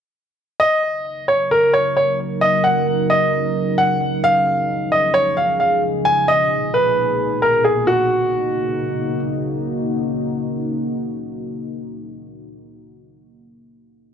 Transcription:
0.60 C#3 F#3 D#4 A#4 D#5
1.28 C#5
1.51 A#4
1.74 C#5
1.97 C#5
2.41 D#5
2.64 F#5
3.10 D#5
3.78 F#5
4.24 F3 G#4 F5
4.92 D#5
5.14 C#5
5.37 F5
5.60 F5
6.05 A#2 B2 G#5
6.28 D#5
6.74 B4
7.42 A#4
7.64 G#4
7.87 C#3 A#3 D#4 F#4

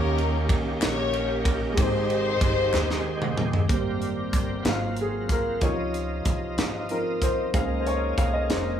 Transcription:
Already playing: D#2 D#3 A#3 C#4 D#4 G4 A#4 C#5
0.18 ride
0.49 C#2, kick, ride
0.82 A#1 G4 A#4 C#5, snare, clap, ride
1.13 ride
1.45 kick, ride
1.73 C3 G#3 C4 D#4, kick, ride
1.78 G#1 D#3 D#4 G4 C5
2.10 ride
2.41 G1, kick, ride
2.73 D#2, snare, clap
2.91 snare
3.22 mid tom
3.38 mid tom
3.53 floor tom
3.68 G#1 G3 A#3 C4 G4 A#4, kick, closed hi-hat
4.02 closed hi-hat
4.33 G1, kick, closed hi-hat
4.62 G#1 F#3 A#3 B3 F4 A#4, snare, closed hi-hat
4.66 C4 F4 F5
4.97 closed hi-hat
5.01 G#4
5.29 A#4, kick, closed hi-hat
5.60 C#2 C3 E3 F3 D#4 F4 C#5 D#5, kick, closed hi-hat
5.66 F3
5.94 closed hi-hat
6.25 C2, kick, closed hi-hat
6.58 G#1, snare, closed hi-hat
6.89 F3 C4 D#4 A#4, closed hi-hat
7.22 C5, kick, closed hi-hat
7.53 C#2 G#3 A#3 C#4 D#4 B4 C5 F5, kick, closed hi-hat
7.60 A#4
7.80 C5
7.87 C#5, closed hi-hat
8.18 C2 F5, kick, closed hi-hat
8.34 D#5
8.49 F1 G#3 C4 C#4 D#4 C5, snare, closed hi-hat

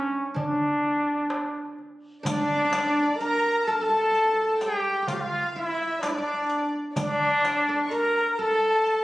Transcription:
Already playing: C#4
0.34 D4, darbuka dum
1.30 darbuka tek
1.54 darbuka ka
1.79 darbuka ka
2.23 D4 D5, riq, darbuka dum
2.33 D4
2.40 D4
2.48 D4
2.56 D4
2.65 D4
2.71 D4, riq, darbuka tek
2.80 D4
2.87 D4
2.96 D4
3.03 D4
3.17 A#4 A#5, riq
3.67 A4 A5
3.72 A#4
3.81 A4 A5
3.89 A4
3.96 A4
4.04 A4
4.11 A4, riq, darbuka ka
4.19 A4
4.25 A4
4.33 A4
4.41 A4
4.49 A4
4.61 G4 G5, riq, darbuka tek
5.02 G4
5.07 F4 F5, riq, darbuka dum
5.13 G4
5.21 F4 F5
5.54 E4 F4 E5, darbuka ka
5.65 E4
6.01 D4 D5, riq, darbuka tek
6.09 E4
6.15 D4 D5
6.49 riq
6.96 D4 D5, riq, darbuka dum
7.44 riq, darbuka tek
7.69 A4
7.84 C#6
7.90 A#4 A#5, riq
8.30 A#5
8.38 A4 A5
8.86 riq, darbuka ka

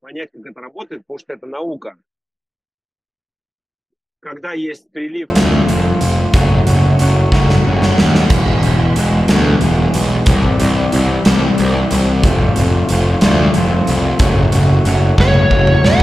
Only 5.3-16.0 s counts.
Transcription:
5.35 D2 F2 C3 F3 A3 C4 F4, snare, closed hi-hat
5.67 F1 F3 A3 C4 F4, closed hi-hat
6.01 F1, closed hi-hat
6.33 F#1 F#2 C#3 F#3 A3 C#4 F#4, kick, closed hi-hat
6.67 F#1 F#3 A3 C#4 F#4, closed hi-hat
6.99 F#1 F#3 A3 C#4 F#4, closed hi-hat
7.32 F#1 F#2 C#3 F#3 A3 C#4 F#4, kick, snare
7.49 snare
7.65 F#1 F#3 A3 C#4 F#4
7.82 snare
7.98 D#2, snare
8.15 snare
8.30 E1 E2 B2 E3 G#3 B3 G#4, kick, closed hi-hat, crash
8.63 E1 E3 G#3 B3 G#4, closed hi-hat
8.96 E1 E3 G#3 B3 G#4, closed hi-hat
9.28 D2 E2 B2 E3 G#3 B3 G#4, snare, closed hi-hat
9.61 E1 E3 G#3 B3 G#4, closed hi-hat
9.94 B1, closed hi-hat
10.26 C2 C3 E3 G3 C4 G4, kick, closed hi-hat
10.59 C2 G3 C4 G4, closed hi-hat
10.92 C2 E3 G3 C4 G4, closed hi-hat
11.25 C2 C3 E3 G3 C4 G4, snare, closed hi-hat
11.58 C2 E3 G3 C4 G4, closed hi-hat
11.91 C2, closed hi-hat
12.24 F1 F2 C3 F3 A3 C4 F4, kick, closed hi-hat
12.56 F1 A3 C4 F4, closed hi-hat
12.60 F3
12.89 F1 F3 A3 C4 F4, closed hi-hat
13.21 D2 F2 C3 F3 A3 C4 F4, snare, closed hi-hat
13.54 F1 F3 A3 C4 F4, closed hi-hat
13.87 C2, closed hi-hat
14.19 F#1 F#2 C#3 F#3 A3 C#4 F#4, kick, closed hi-hat
14.52 F#1 F#3 A3 C#4 F#4, closed hi-hat
14.84 F#1 F#3 A3 C#4 F#4, closed hi-hat
15.18 F#1 F#2 C#3 F#3 A3 C#4 F#4 C#5, kick, snare
15.34 high tom
15.49 F#1 F#3 A3 C#4 F#4, kick
15.67 mid tom
15.84 B1 F#5, snare

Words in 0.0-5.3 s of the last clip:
понять, как это работает, потому что это наука когда есть прилив,